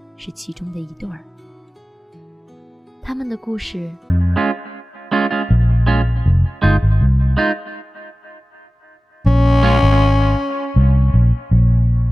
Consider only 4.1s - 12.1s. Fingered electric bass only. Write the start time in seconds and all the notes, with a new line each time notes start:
Already playing: F2
5.50 A#1
6.26 F1
6.63 G1
6.83 G#1
7.01 C2
9.26 A#1
9.83 G#1
10.76 C2
11.14 A#1
11.51 A#1